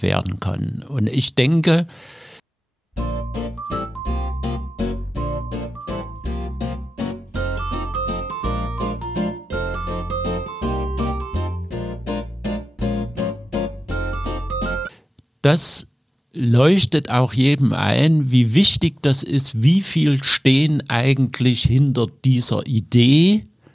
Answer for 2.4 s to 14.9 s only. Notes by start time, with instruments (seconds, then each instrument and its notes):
2.96 upright bass A#1, steel-string acoustic guitar D3 F3 A#3 D4 A4, celesta C6
3.34 steel-string acoustic guitar D3 F3 A#3 D4 A4
3.58 celesta D6
3.70 upright bass A1, steel-string acoustic guitar E3 G3 C4 E4 A4, celesta E6
3.95 celesta C6
4.05 upright bass C2, steel-string acoustic guitar C3 F3 A#3 F4 G4
4.43 steel-string acoustic guitar C3 F3 A#3 F4 G4
4.78 upright bass F#1, steel-string acoustic guitar C#3 E3 F#3 A#3 C#4 E4 F#4 A#4
5.15 upright bass A#1, steel-string acoustic guitar D3 F3 A#3 D4 A4, celesta C6
5.51 steel-string acoustic guitar D3 F3 A#3 D4 A4
5.75 celesta D6
5.87 upright bass A1, steel-string acoustic guitar E3 G3 C4 E4 A4, celesta C6
6.24 upright bass C2, steel-string acoustic guitar C3 F3 A#3 F4 G4
6.60 steel-string acoustic guitar C3 F3 A#3 F4 G4
6.98 upright bass F#1, steel-string acoustic guitar C#3 E3 F#3 A#3 C#4 E4 F#4 A#4
7.34 upright bass F1, steel-string acoustic guitar F3 C4 D#4 A4 C5, celesta F6
7.57 steel-string acoustic guitar A4, celesta D6
7.73 steel-string acoustic guitar F3 C4 D#4 A4
7.94 steel-string acoustic guitar C5, celesta D#6
8.08 steel-string acoustic guitar F3 C4 D#4 A4
8.30 steel-string acoustic guitar A4, celesta C6
8.43 upright bass A#1, steel-string acoustic guitar F3 G#3 D4 F4 A#4, celesta D6
8.78 steel-string acoustic guitar F3 G#3 D4 F4 G#4 A#4, celesta C6
9.01 steel-string acoustic guitar F4, celesta A#5
9.16 steel-string acoustic guitar F3 G#3 D4 F4 A#4
9.50 upright bass F1, steel-string acoustic guitar F3 C4 D#4 A4 C5, celesta F6
9.74 steel-string acoustic guitar A4, celesta D6
9.87 steel-string acoustic guitar F3 C4 D#4 A4
10.10 steel-string acoustic guitar C5, celesta D#6
10.24 steel-string acoustic guitar F3 C4 D#4 A4
10.46 steel-string acoustic guitar A4, celesta C6
10.61 upright bass C2, steel-string acoustic guitar C3 G3 A#3 D#4 G4, celesta C6
10.97 steel-string acoustic guitar C3 G3 A#3 D#4 G4 A#4, celesta D6
11.20 steel-string acoustic guitar A4, celesta C6
11.33 upright bass F2, steel-string acoustic guitar F3 C4 D#4 A4
11.71 upright bass A#1, steel-string acoustic guitar F3 G#3 D4 F4 A#4
12.06 steel-string acoustic guitar F3 G#3 D4 F4 A#4
12.44 steel-string acoustic guitar F3 G#3 D4 F4 A#4
12.79 upright bass A#1, steel-string acoustic guitar F3 G#3 C#4 F4
12.83 steel-string acoustic guitar A#4
13.15 upright bass G#1, steel-string acoustic guitar F3 G#3 C#4 F4 A#4
13.52 upright bass G1, steel-string acoustic guitar F3 G#3 C#4 F4 A#4
13.88 upright bass F1, steel-string acoustic guitar F3 C4 D#4 A4 C5, celesta F6
14.13 steel-string acoustic guitar A4, celesta D6
14.26 steel-string acoustic guitar F3 C4 D#4 A4
14.50 steel-string acoustic guitar C5, celesta D#6
14.61 steel-string acoustic guitar F3 C4 D#4 A4 C5
14.66 celesta F6
14.85 steel-string acoustic guitar D5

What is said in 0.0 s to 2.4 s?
werden kann. Und ich denke,